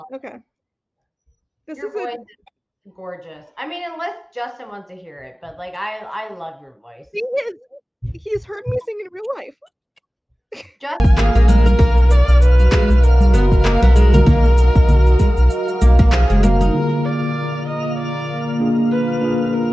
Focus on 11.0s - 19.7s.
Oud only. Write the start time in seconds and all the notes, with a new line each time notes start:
11.17 A#3
11.35 A#3
11.48 G#3
11.66 A#4
11.79 A#3
12.72 G#3
13.34 B3
13.64 A#3
13.82 B3
13.96 G#3
14.14 A#4
14.26 A#3
15.19 G#3
15.81 A#3
15.99 A#3
16.12 F3
16.30 G#3
16.43 A#3
16.61 D#4